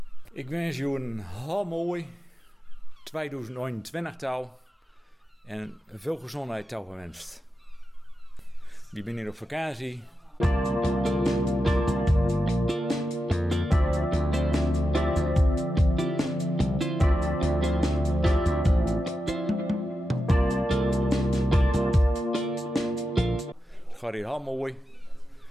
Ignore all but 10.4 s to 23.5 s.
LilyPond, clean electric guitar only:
\new Staff \with { instrumentName = "Clean electric guitar" } { \time 4/4 \key c \mixolydian \tempo 4 = 73 r8. <f' a' bes' d''>16 r8 <f' a' bes' d''>16 r4 <f' a' bes' d''>16 r8. <f' a' bes' d''>16 | r8. <e' f' c''>16 r8 <e' f' g'>16 r4 <e' f' g'>16 r8. <e' f' c''>16 | r8. <e' f' c''>16 r8 <e' f' g'>16 r4 <e' f' c''>16 r4 | r8 <f' a' bes' d''>16 r8. <f' a' bes' d''>16 r8. <f' a' bes' d''>16 r8. <f' a' bes' f''>16 r16 | }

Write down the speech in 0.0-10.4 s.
Ik wens je een heel mooi 2029 touw en veel gezondheid touw gewenst. We zijn hier op vakantie.